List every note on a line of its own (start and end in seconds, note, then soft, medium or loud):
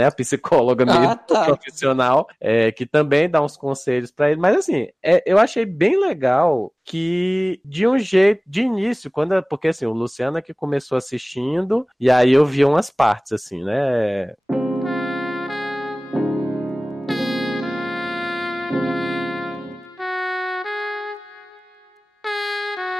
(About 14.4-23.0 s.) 14.49 15.49 C#3 medium
14.49 15.49 F3 medium
14.49 15.50 G#3 medium
14.49 15.50 C4 loud
14.84 15.45 F4 medium
15.48 15.97 G#4 medium
16.13 16.88 C#3 medium
16.13 16.89 F3 medium
16.13 16.89 G#3 medium
16.13 16.90 D#4 medium
17.08 18.07 C#3 medium
17.08 18.07 F3 medium
17.08 18.08 G#3 medium
17.08 17.18 A#3 medium
17.08 17.58 G#4 loud
17.18 18.12 C4 medium
17.62 18.67 F4 medium
18.70 19.46 C#3 medium
18.70 19.46 F3 medium
18.70 19.47 G#3 medium
18.70 19.47 C4 medium
18.70 19.64 F4 medium
20.00 20.60 F#4 medium
20.64 21.13 G#4 medium
22.25 22.74 G#4 medium
22.77 23.00 F#4 medium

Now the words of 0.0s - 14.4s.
A psicóloga Ah, mesmo, tá. profissional, é, que também dá uns conselhos pra ele. Mas assim, é, eu achei bem legal que de um jeito, de início, quando porque assim, o Luciano é que começou assistindo, e aí eu via umas partes, assim, né?